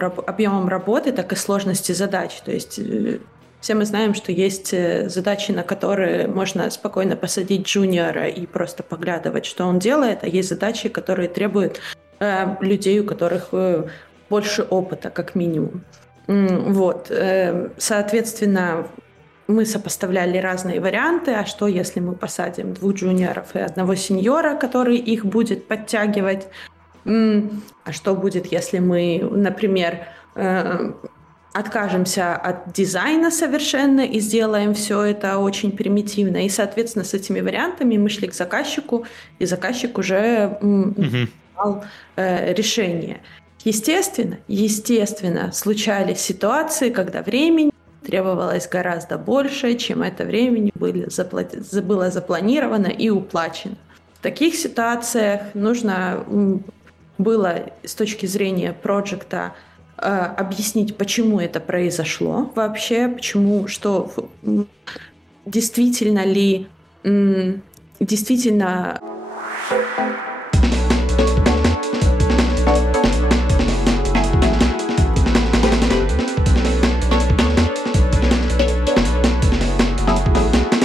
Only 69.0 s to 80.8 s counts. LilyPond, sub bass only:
\new Staff \with { instrumentName = "Sub bass" } { \clef bass \time 4/4 \key b \dorian \tempo 4 = 162 r1 | b,,4. b,,4 d,8 e,16 r8. | b,,4. b,,4 r16 fis,,16 b,,4 | fis,,4. fis,,4 a,,8 b,,16 r8. |
a,,4. a,,4 e,,16 g,,16 d,16 r8. | b,,4. b,,4 d,8 e,16 r8. | b,,4. b,,4 r16 fis,,16 b,,4 | fis,,4. fis,,4 a,,8 b,,16 r8. | }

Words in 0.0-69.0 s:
объемом работы, так и сложности задач. То есть э, все мы знаем, что есть задачи, на которые можно спокойно посадить джуниора и просто поглядывать, что он делает, а есть задачи, которые требуют людей, у которых больше опыта, как минимум. Вот, соответственно, мы сопоставляли разные варианты, а что если мы посадим двух джуниоров и одного сеньора, который их будет подтягивать, а что будет, если мы, например, э, откажемся от дизайна совершенно и сделаем все это очень примитивно. И, соответственно, с этими вариантами мы шли к заказчику, и заказчик уже угу. дал э, решение. Естественно, естественно, случались ситуации, когда времени требовалось гораздо больше, чем это времени было запланировано и уплачено. В таких ситуациях нужно было с точки зрения проекта э, объяснить, почему это произошло вообще, почему, что действительно ли действительно